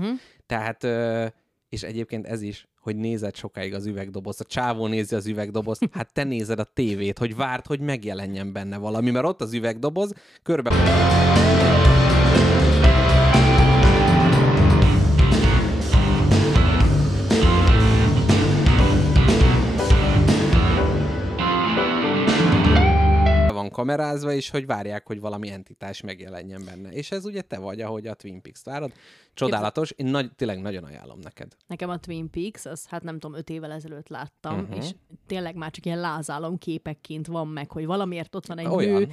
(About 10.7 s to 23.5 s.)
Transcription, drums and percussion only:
10.73 tambourine medium
10.85 tambourine soft
10.85 crash medium
10.98 tambourine soft
11.10 tambourine medium
11.10 crash medium
11.35 snare loud
11.35 tambourine medium
11.35 crash medium
11.60 tambourine medium
11.60 crash medium
11.85 kick loud
11.85 tambourine soft
11.85 crash medium
12.10 tambourine medium
12.10 crash medium
12.24 snare soft
12.35 snare loud
12.35 tambourine medium
12.35 crash medium
12.60 snare soft
12.60 tambourine soft
12.60 crash medium
12.72 tambourine medium
12.84 kick loud
12.84 crash medium
12.97 tambourine soft
13.09 tambourine medium
13.09 crash medium
13.22 tambourine soft
13.34 snare loud
13.34 tambourine medium
13.34 crash medium
13.47 tambourine soft
13.58 kick medium
13.58 tambourine medium
13.58 crash medium
13.72 tambourine soft
13.83 kick loud
13.83 snare medium
13.96 tambourine soft
14.08 high tom medium
14.08 tambourine medium
14.20 high tom medium
14.20 tambourine soft
14.32 mid tom loud
14.32 tambourine loud
14.57 floor tom loud
14.57 tambourine soft
14.70 floor tom medium
14.70 tambourine medium
14.82 kick loud
14.82 open hi-hat medium
15.19 kick loud
15.31 snare loud
15.31 open hi-hat medium
15.31 tambourine medium
15.44 kick loud
15.81 open hi-hat medium
15.94 kick loud
16.31 snare loud
16.31 open hi-hat medium
16.31 tambourine medium
16.56 kick loud
16.81 kick medium
16.81 open hi-hat medium
17.30 snare loud
17.30 open hi-hat medium
17.30 tambourine medium
17.43 kick loud
17.67 kick loud
17.80 open hi-hat medium
18.29 snare loud
18.29 open hi-hat medium
18.29 tambourine medium
18.66 kick loud
18.66 snare soft
18.78 kick loud
18.78 open hi-hat medium
19.16 kick medium
19.28 snare loud
19.28 open hi-hat medium
19.28 tambourine medium
19.41 kick loud
19.78 open hi-hat medium
19.90 kick loud
20.28 snare loud
20.28 open hi-hat medium
20.28 tambourine loud
20.53 kick loud
22.28 snare medium
22.40 high tom medium
22.52 mid tom medium
22.65 floor tom loud

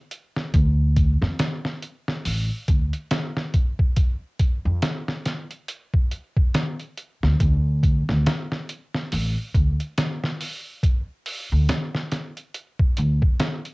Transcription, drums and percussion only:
0.11 closed hi-hat medium
0.36 snare soft
0.54 kick loud
0.54 closed hi-hat medium
0.97 kick medium
0.97 closed hi-hat medium
1.22 snare soft
1.39 snare loud
1.39 closed hi-hat medium
1.65 snare soft
1.82 closed hi-hat medium
2.08 snare soft
2.25 open hi-hat medium
2.68 kick medium
2.68 closed hi-hat medium
2.93 closed hi-hat soft
3.11 snare loud
3.11 closed hi-hat medium
3.37 snare soft
3.54 kick medium
3.54 closed hi-hat medium
3.79 kick medium
3.96 kick loud
3.96 closed hi-hat medium
4.39 kick medium
4.39 closed hi-hat medium
4.82 snare loud
4.82 closed hi-hat medium
5.08 snare soft
5.26 snare soft
5.26 closed hi-hat medium
5.51 closed hi-hat soft
5.68 closed hi-hat medium
5.94 kick medium
6.11 closed hi-hat medium
6.37 kick loud
6.54 snare loud
6.54 closed hi-hat medium
6.79 closed hi-hat soft
6.97 closed hi-hat medium
7.23 snare soft
7.40 kick loud
7.40 closed hi-hat medium
7.83 kick medium
7.83 closed hi-hat medium
8.09 snare soft
8.26 snare loud
8.26 closed hi-hat medium
8.52 snare soft
8.69 closed hi-hat medium
8.95 snare medium
9.12 open hi-hat medium
9.55 kick medium
9.55 closed hi-hat medium
9.80 closed hi-hat soft
9.98 snare loud
9.98 closed hi-hat medium
10.24 snare soft
10.41 open hi-hat medium
10.83 kick loud
10.83 closed hi-hat medium
11.26 open hi-hat medium
11.69 snare loud
11.69 closed hi-hat medium
11.95 snare soft
12.12 snare soft
12.12 closed hi-hat medium
12.37 closed hi-hat soft
12.54 closed hi-hat medium
12.79 kick medium
12.97 closed hi-hat medium
13.22 kick medium
13.40 snare loud
13.40 closed hi-hat medium
13.65 closed hi-hat soft

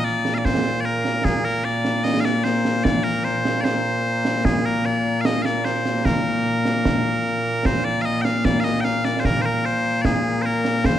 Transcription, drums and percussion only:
0.05 snare soft
0.25 snare medium
0.45 concert bass drum medium
0.45 snare medium
1.05 snare medium
1.25 concert bass drum medium
1.25 snare medium
1.65 snare soft
1.85 snare medium
2.05 snare loud
2.25 snare medium
2.45 snare medium
2.65 snare medium
2.85 concert bass drum medium
2.85 snare loud
3.25 snare soft
3.45 snare medium
3.65 snare loud
4.25 snare medium
4.45 concert bass drum medium
4.45 snare loud
4.85 snare soft
5.25 snare loud
5.45 snare medium
5.65 snare medium
5.85 snare medium
6.05 concert bass drum medium
6.05 snare medium
6.45 snare soft
6.65 snare medium
6.85 concert bass drum medium
6.85 snare loud
7.25 snare soft
7.65 concert bass drum medium
7.65 snare loud
8.25 snare medium
8.45 concert bass drum medium
8.45 snare loud
8.65 snare medium
8.85 snare medium
9.05 snare medium
9.25 concert bass drum medium
9.25 snare loud
9.65 snare soft
10.05 concert bass drum medium
10.05 snare medium
10.45 snare soft
10.65 snare medium
10.84 concert bass drum medium
10.84 snare loud

